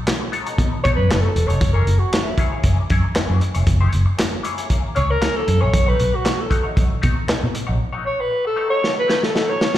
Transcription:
0.07 muted clean electric guitar stroke, snare, clap, closed hi-hat
0.21 muted clean electric guitar stroke
0.32 clean electric guitar B3 D#4 A4 C#5, closed hi-hat
0.46 clean electric guitar B3 D#4 A4 C#5, closed hi-hat
0.58 fingered electric bass B2, clean electric guitar B3 D#4 A4 C#5, kick, closed hi-hat
0.72 muted clean electric guitar stroke
0.84 fingered electric bass B2, clean electric guitar B3 D#4 A4 C#5, alto saxophone C#5, kick, closed hi-hat
0.96 fingered electric bass F#2, alto saxophone B4, muted clean electric guitar stroke
1.09 fingered electric bass F#1, clean electric guitar B3 D#4 A4 C#5, snare, clap, closed hi-hat
1.20 alto saxophone A4
1.35 fingered electric bass E1, muted clean electric guitar stroke, closed hi-hat
1.47 fingered electric bass F1, clean electric guitar B3 D#4 A4 C#5, alto saxophone C#5, closed hi-hat
1.61 fingered electric bass F#1, kick, closed hi-hat
1.73 clean electric guitar A#3 E4 G#4 C#5, alto saxophone A#4
1.86 fingered electric bass F#1, muted clean electric guitar stroke, closed hi-hat
1.99 alto saxophone F#4, muted clean electric guitar stroke
2.13 muted clean electric guitar stroke, snare, clap, closed hi-hat
2.23 alto saxophone E4, muted clean electric guitar stroke
2.38 clean electric guitar A#3 E4 G#4 C#5, kick, closed hi-hat
2.52 clean electric guitar A#3 E4 G#4 C#5
2.63 fingered electric bass F#1, clean electric guitar A#3 E4 G#4 C#5, kick, closed hi-hat
2.79 muted clean electric guitar stroke
2.90 fingered electric bass F#2, clean electric guitar A#3 E4 G#4 C#5, kick, closed hi-hat
3.04 muted clean electric guitar stroke
3.15 clean electric guitar A#3 E4 G#4 C#5, snare, clap, closed hi-hat
3.30 fingered electric bass F#2
3.41 muted clean electric guitar stroke, closed hi-hat
3.54 fingered electric bass F1, clean electric guitar A#3 E4 G#4 C#5, closed hi-hat
3.67 fingered electric bass F#1, muted clean electric guitar stroke, kick, closed hi-hat
3.81 clean electric guitar A#3 E4 G#4 C#5
3.92 fingered electric bass F#1, muted clean electric guitar stroke, closed hi-hat
4.06 muted clean electric guitar stroke
4.17 muted clean electric guitar stroke, snare, clap, closed hi-hat
4.32 muted clean electric guitar stroke
4.43 clean electric guitar A#3 E4 G#4 C#5, closed hi-hat
4.58 clean electric guitar A#3 E4 G#4 C#5, closed hi-hat
4.69 clean electric guitar A#3 E4 G#4 C#5, kick, closed hi-hat
4.83 muted clean electric guitar stroke
4.95 fingered electric bass C#2, clean electric guitar A#3 E4 G#4 C#5, alto saxophone C#5, closed hi-hat
5.09 alto saxophone A#4, muted clean electric guitar stroke
5.21 clean electric guitar A#3 E4 G#4 C#5, snare, clap, closed hi-hat
5.36 alto saxophone A4
5.47 fingered electric bass F#2, muted clean electric guitar stroke, closed hi-hat
5.61 fingered electric bass A#1, clean electric guitar A#3 E4 G#4 C#5, alto saxophone C#5
5.74 fingered electric bass B1, kick, closed hi-hat
5.86 clean electric guitar A3 D#4 F#4 C#5, alto saxophone B4
5.99 fingered electric bass B1, muted clean electric guitar stroke, closed hi-hat
6.12 alto saxophone F#4, muted clean electric guitar stroke
6.25 muted clean electric guitar stroke, snare, clap, closed hi-hat
6.38 alto saxophone A4, muted clean electric guitar stroke
6.50 clean electric guitar A3 D#4 F#4 C#5, kick, closed hi-hat
6.63 clean electric guitar A3 D#4 F#4 C#5
6.76 fingered electric bass B1, clean electric guitar A3 D#4 F#4 C#5, kick, closed hi-hat
6.90 muted clean electric guitar stroke
7.02 fingered electric bass B2, clean electric guitar A3 D#4 F#4 C#5, kick, closed hi-hat
7.16 muted clean electric guitar stroke
7.28 clean electric guitar A3 D#4 F#4 C#5, snare, clap, closed hi-hat
7.43 fingered electric bass B2
7.54 muted clean electric guitar stroke, closed hi-hat
7.67 fingered electric bass A#1, clean electric guitar A3 D#4 F#4 C#5
7.79 muted clean electric guitar stroke
7.93 clean electric guitar A3 D#4 F#4 C#5
8.05 alto saxophone C#5, muted clean electric guitar stroke
8.19 alto saxophone B4, muted clean electric guitar stroke
8.31 muted clean electric guitar stroke
8.45 alto saxophone A4, muted clean electric guitar stroke
8.56 clean electric guitar A3 D#4 F#4 C#5
8.69 clean electric guitar A3 D#4 F#4 C#5, alto saxophone C#5
8.82 clean electric guitar A3 D#4 F#4 C#5, snare
8.96 alto saxophone B4, muted clean electric guitar stroke
9.08 clean electric guitar A3 D#4 F#4 C#5, snare
9.22 alto saxophone A4, muted clean electric guitar stroke, snare
9.34 clean electric guitar A3 D#4 F#4 C#5, snare
9.49 alto saxophone C#5
9.61 muted clean electric guitar stroke, snare
9.74 clean electric guitar C#5, snare

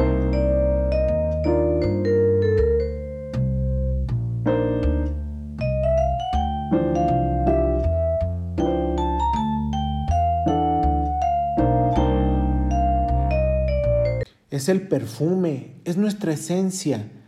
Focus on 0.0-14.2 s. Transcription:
Already playing: upright bass C2, upright piano A#3 C4 D#4 E5 A5, vibraphone C5
0.00 upright piano C5
0.33 vibraphone D5
0.92 vibraphone D#5
1.08 upright bass D#2
1.44 upright piano A#3 D4 D#4 F4, vibraphone D5
1.82 upright bass G2, vibraphone C5
2.05 vibraphone A#4
2.42 vibraphone A4
2.58 upright bass D2, vibraphone A#4
2.80 vibraphone C5
3.33 upright bass C2
4.09 upright bass A#1
4.46 upright piano A#3 D4 D#4 C5
4.83 upright bass D2
5.58 upright bass C2, vibraphone D#5
5.83 vibraphone E5
5.98 vibraphone F5
6.19 vibraphone F#5, muted upright bass stroke
6.33 upright bass D2, vibraphone G5
6.71 upright piano E3 F3 D4 C5
6.95 vibraphone F5
7.08 upright bass C2
7.46 upright piano F3 D4 E4 G4, vibraphone E5
7.84 upright bass E2
8.20 upright bass F2
8.58 upright bass C#2, upright piano F3 D4 E4 B4, vibraphone G5
8.66 upright piano C5
8.98 vibraphone A5
9.20 vibraphone A#5
9.33 upright bass D2, vibraphone A5
9.73 vibraphone G5
10.08 upright bass E2, vibraphone F5
10.46 upright piano E3 D4 E4 A4, vibraphone F#5
10.83 upright bass D2
11.22 vibraphone F5
11.57 upright bass B1, upright piano A#3 D4 D#4 C5
11.93 upright bass C2, upright piano A#3, vibraphone G5 A5
11.97 upright piano D4 D#4 C5
12.71 vibraphone F5
13.08 upright bass C2
13.31 vibraphone D#5
13.68 vibraphone D5
13.83 upright bass A#1
14.05 vibraphone C5

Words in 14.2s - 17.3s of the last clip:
Es el perfume, es nuestra esencia,